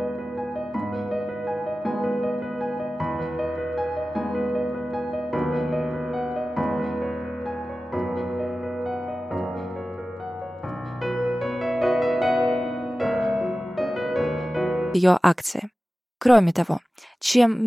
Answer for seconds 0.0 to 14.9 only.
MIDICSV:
0, 0, Header, 1, 2, 480
1, 0, Start_track
1, 0, Key_signature, 5, "major"
1, 0, Tempo, 747198
1, 476, Time_signature, 6, 3, 24, 8
1, 1918, Tempo, 783290
1, 3358, Tempo, 811908
1, 3838, Tempo, 865801
1, 4318, Tempo, 927357
1, 5278, Tempo, 884956
1, 6238, Tempo, 804290
1, 7198, Tempo, 775194
1, 8867, End_track
2, 0, Start_track
2, 0, Title_t, "Grand piano"
2, 0, Program_c, 0, 0
2, 0, Control_c, 0, 64, 127
2, 0, Note_on_c, 0, 40, 52
2, 0, Note_on_c, 0, 56, 46
2, 0, Note_on_c, 0, 59, 43
2, 0, Note_on_c, 0, 63, 50
2, 0, Note_on_c, 0, 71, 52
2, 0, Note_on_c, 0, 75, 48
2, 0, Note_on_c, 0, 80, 53
2, 0, Note_on_c, 0, 83, 51
2, 69, Note_off_c, 0, 71, 0
2, 118, Note_on_c, 0, 71, 49
2, 191, Note_off_c, 0, 75, 0
2, 240, Note_off_c, 0, 80, 0
2, 240, Note_on_c, 0, 80, 52
2, 310, Note_off_c, 0, 71, 0
2, 357, Note_on_c, 0, 75, 52
2, 429, Note_off_c, 0, 80, 0
2, 445, Note_off_c, 0, 56, 0
2, 446, Note_off_c, 0, 59, 0
2, 447, Note_off_c, 0, 63, 0
2, 475, Note_off_c, 0, 75, 0
2, 477, Note_off_c, 0, 83, 0
2, 477, Note_on_c, 0, 83, 55
2, 479, Note_on_c, 0, 44, 57
2, 487, Control_c, 0, 64, 0
2, 488, Note_off_c, 0, 40, 0
2, 587, Control_c, 0, 64, 127
2, 593, Note_on_c, 0, 71, 48
2, 664, Note_off_c, 0, 83, 0
2, 714, Note_on_c, 0, 75, 63
2, 782, Note_off_c, 0, 71, 0
2, 826, Note_on_c, 0, 71, 51
2, 903, Note_off_c, 0, 75, 0
2, 944, Note_on_c, 0, 80, 53
2, 1020, Note_off_c, 0, 71, 0
2, 1069, Note_on_c, 0, 75, 52
2, 1139, Note_off_c, 0, 80, 0
2, 1171, Note_off_c, 0, 44, 0
2, 1188, Note_on_c, 0, 56, 50
2, 1189, Note_on_c, 0, 80, 55
2, 1192, Note_on_c, 0, 59, 51
2, 1193, Note_on_c, 0, 63, 55
2, 1261, Note_off_c, 0, 75, 0
2, 1308, Note_on_c, 0, 71, 54
2, 1381, Note_off_c, 0, 80, 0
2, 1433, Note_on_c, 0, 75, 56
2, 1500, Note_off_c, 0, 71, 0
2, 1554, Note_on_c, 0, 71, 54
2, 1624, Note_off_c, 0, 75, 0
2, 1675, Note_on_c, 0, 80, 53
2, 1747, Note_off_c, 0, 71, 0
2, 1796, Note_on_c, 0, 75, 54
2, 1870, Note_off_c, 0, 80, 0
2, 1891, Note_off_c, 0, 56, 0
2, 1893, Note_off_c, 0, 59, 0
2, 1894, Note_off_c, 0, 63, 0
2, 1920, Note_off_c, 0, 75, 0
2, 1926, Note_on_c, 0, 40, 63
2, 1926, Note_on_c, 0, 83, 62
2, 1928, Control_c, 0, 64, 0
2, 2039, Control_c, 0, 64, 127
2, 2043, Note_on_c, 0, 71, 51
2, 2114, Note_off_c, 0, 83, 0
2, 2165, Note_on_c, 0, 75, 64
2, 2231, Note_off_c, 0, 71, 0
2, 2280, Note_on_c, 0, 71, 55
2, 2351, Note_off_c, 0, 75, 0
2, 2402, Note_on_c, 0, 80, 63
2, 2467, Note_off_c, 0, 71, 0
2, 2519, Note_on_c, 0, 75, 56
2, 2587, Note_off_c, 0, 80, 0
2, 2613, Note_off_c, 0, 40, 0
2, 2632, Note_on_c, 0, 80, 57
2, 2634, Note_on_c, 0, 56, 49
2, 2637, Note_on_c, 0, 63, 57
2, 2638, Note_on_c, 0, 59, 53
2, 2704, Note_off_c, 0, 75, 0
2, 2753, Note_on_c, 0, 71, 56
2, 2821, Note_off_c, 0, 80, 0
2, 2876, Note_on_c, 0, 75, 58
2, 2943, Note_off_c, 0, 71, 0
2, 2995, Note_on_c, 0, 71, 51
2, 3066, Note_off_c, 0, 75, 0
2, 3112, Note_on_c, 0, 80, 58
2, 3189, Note_off_c, 0, 71, 0
2, 3233, Note_on_c, 0, 75, 59
2, 3308, Note_off_c, 0, 80, 0
2, 3335, Note_off_c, 0, 56, 0
2, 3336, Note_off_c, 0, 63, 0
2, 3337, Note_off_c, 0, 59, 0
2, 3352, Note_on_c, 0, 54, 45
2, 3354, Note_on_c, 0, 39, 70
2, 3354, Note_on_c, 0, 83, 61
2, 3356, Note_off_c, 0, 75, 0
2, 3357, Note_on_c, 0, 59, 52
2, 3360, Note_on_c, 0, 63, 51
2, 3368, Control_c, 0, 64, 0
2, 3467, Control_c, 0, 64, 127
2, 3468, Note_on_c, 0, 71, 56
2, 3546, Note_off_c, 0, 83, 0
2, 3587, Note_on_c, 0, 75, 60
2, 3663, Note_off_c, 0, 71, 0
2, 3711, Note_on_c, 0, 71, 55
2, 3785, Note_off_c, 0, 75, 0
2, 3830, Note_on_c, 0, 78, 56
2, 3906, Note_off_c, 0, 71, 0
2, 3955, Note_on_c, 0, 75, 52
2, 4022, Note_off_c, 0, 78, 0
2, 4049, Note_off_c, 0, 54, 0
2, 4051, Note_off_c, 0, 59, 0
2, 4052, Note_off_c, 0, 39, 0
2, 4053, Note_off_c, 0, 63, 0
2, 4070, Note_on_c, 0, 40, 65
2, 4070, Note_on_c, 0, 83, 63
2, 4072, Note_on_c, 0, 56, 47
2, 4074, Note_off_c, 0, 75, 0
2, 4075, Note_on_c, 0, 59, 44
2, 4077, Note_on_c, 0, 61, 44
2, 4086, Control_c, 0, 64, 0
2, 4197, Note_on_c, 0, 71, 47
2, 4202, Control_c, 0, 64, 127
2, 4266, Note_off_c, 0, 83, 0
2, 4320, Note_on_c, 0, 73, 57
2, 4389, Note_off_c, 0, 71, 0
2, 4435, Note_on_c, 0, 71, 47
2, 4506, Note_off_c, 0, 73, 0
2, 4547, Note_on_c, 0, 80, 53
2, 4624, Note_off_c, 0, 71, 0
2, 4670, Note_on_c, 0, 73, 47
2, 4742, Note_off_c, 0, 80, 0
2, 4771, Note_off_c, 0, 40, 0
2, 4772, Note_off_c, 0, 56, 0
2, 4773, Note_off_c, 0, 59, 0
2, 4774, Note_off_c, 0, 61, 0
2, 4789, Note_on_c, 0, 83, 49
2, 4790, Note_on_c, 0, 54, 43
2, 4792, Note_off_c, 0, 73, 0
2, 4792, Note_on_c, 0, 42, 60
2, 4793, Note_on_c, 0, 59, 44
2, 4796, Note_on_c, 0, 63, 40
2, 4804, Control_c, 0, 64, 0
2, 4900, Control_c, 0, 64, 127
2, 4915, Note_on_c, 0, 71, 47
2, 4986, Note_off_c, 0, 83, 0
2, 5031, Note_on_c, 0, 75, 50
2, 5110, Note_off_c, 0, 71, 0
2, 5154, Note_on_c, 0, 71, 44
2, 5227, Note_off_c, 0, 75, 0
2, 5273, Note_on_c, 0, 78, 52
2, 5350, Note_off_c, 0, 71, 0
2, 5394, Note_on_c, 0, 75, 49
2, 5472, Note_off_c, 0, 78, 0
2, 5499, Note_off_c, 0, 54, 0
2, 5500, Note_off_c, 0, 42, 0
2, 5501, Note_off_c, 0, 59, 0
2, 5502, Note_off_c, 0, 63, 0
2, 5516, Note_on_c, 0, 42, 56
2, 5516, Note_on_c, 0, 54, 38
2, 5519, Note_off_c, 0, 75, 0
2, 5519, Note_on_c, 0, 82, 50
2, 5522, Note_on_c, 0, 58, 40
2, 5525, Note_on_c, 0, 61, 42
2, 5534, Control_c, 0, 64, 0
2, 5642, Control_c, 0, 64, 127
2, 5643, Note_on_c, 0, 70, 43
2, 5714, Note_off_c, 0, 82, 0
2, 5761, Note_on_c, 0, 73, 48
2, 5836, Note_off_c, 0, 70, 0
2, 5880, Note_on_c, 0, 70, 44
2, 5956, Note_off_c, 0, 73, 0
2, 6000, Note_on_c, 0, 78, 46
2, 6076, Note_off_c, 0, 70, 0
2, 6117, Note_on_c, 0, 73, 43
2, 6190, Note_off_c, 0, 78, 0
2, 6213, Note_off_c, 0, 42, 0
2, 6213, Note_off_c, 0, 54, 0
2, 6216, Note_off_c, 0, 58, 0
2, 6217, Note_off_c, 0, 61, 0
2, 6234, Note_off_c, 0, 73, 0
2, 6235, Note_on_c, 0, 35, 59
2, 6247, Control_c, 0, 64, 0
2, 6353, Control_c, 0, 64, 127
2, 6463, Note_on_c, 0, 71, 84
2, 6476, Note_on_c, 0, 54, 52
2, 6701, Note_on_c, 0, 73, 82
2, 6711, Note_off_c, 0, 71, 0
2, 6718, Note_on_c, 0, 59, 45
2, 6820, Note_on_c, 0, 76, 81
2, 6830, Note_off_c, 0, 73, 0
2, 6861, Note_off_c, 0, 54, 0
2, 6940, Note_on_c, 0, 75, 85
2, 6948, Note_on_c, 0, 66, 74
2, 6948, Note_on_c, 0, 71, 69
2, 6949, Note_off_c, 0, 76, 0
2, 6956, Note_on_c, 0, 63, 52
2, 7062, Note_on_c, 0, 76, 89
2, 7064, Note_off_c, 0, 66, 0
2, 7064, Note_off_c, 0, 71, 0
2, 7069, Note_off_c, 0, 75, 0
2, 7101, Note_off_c, 0, 59, 0
2, 7180, Note_on_c, 0, 78, 90
2, 7186, Note_on_c, 0, 75, 67
2, 7187, Note_on_c, 0, 71, 73
2, 7189, Note_off_c, 0, 76, 0
2, 7196, Note_on_c, 0, 59, 49
2, 7343, Note_off_c, 0, 63, 0
2, 7433, Note_on_c, 0, 63, 46
2, 7584, Note_off_c, 0, 59, 0
2, 7649, Note_off_c, 0, 75, 0
2, 7650, Note_off_c, 0, 71, 0
2, 7654, Note_off_c, 0, 35, 0
2, 7663, Note_on_c, 0, 76, 82
2, 7668, Note_on_c, 0, 73, 69
2, 7669, Note_on_c, 0, 70, 63
2, 7671, Note_off_c, 0, 78, 0
2, 7676, Note_off_c, 0, 63, 0
2, 7679, Note_on_c, 0, 37, 56
2, 7689, Control_c, 0, 64, 0
2, 7781, Control_c, 0, 64, 127
2, 7917, Note_on_c, 0, 54, 53
2, 8130, Note_off_c, 0, 70, 0
2, 8130, Note_off_c, 0, 73, 0
2, 8144, Note_on_c, 0, 75, 82
2, 8152, Note_off_c, 0, 76, 0
2, 8158, Note_on_c, 0, 58, 42
2, 8160, Note_on_c, 0, 61, 46
2, 8260, Note_on_c, 0, 71, 72
2, 8273, Note_off_c, 0, 75, 0
2, 8304, Note_off_c, 0, 54, 0
2, 8376, Note_off_c, 0, 58, 0
2, 8377, Note_off_c, 0, 61, 0
2, 8380, Note_off_c, 0, 37, 0
2, 8381, Note_on_c, 0, 73, 76
2, 8391, Note_off_c, 0, 71, 0
2, 8398, Note_on_c, 0, 39, 59
2, 8413, Control_c, 0, 64, 0
2, 8498, Control_c, 0, 64, 127
2, 8621, Note_on_c, 0, 71, 72
2, 8629, Note_off_c, 0, 73, 0
2, 8629, Note_on_c, 0, 63, 55
2, 8632, Note_on_c, 0, 66, 57
2, 8639, Note_on_c, 0, 54, 49
2, 8867, Note_off_c, 0, 39, 0
2, 8867, Note_off_c, 0, 54, 0
2, 8867, Note_off_c, 0, 63, 0
2, 8867, Note_off_c, 0, 66, 0
2, 8867, Note_off_c, 0, 71, 0
2, 8867, End_track
0, 0, End_of_file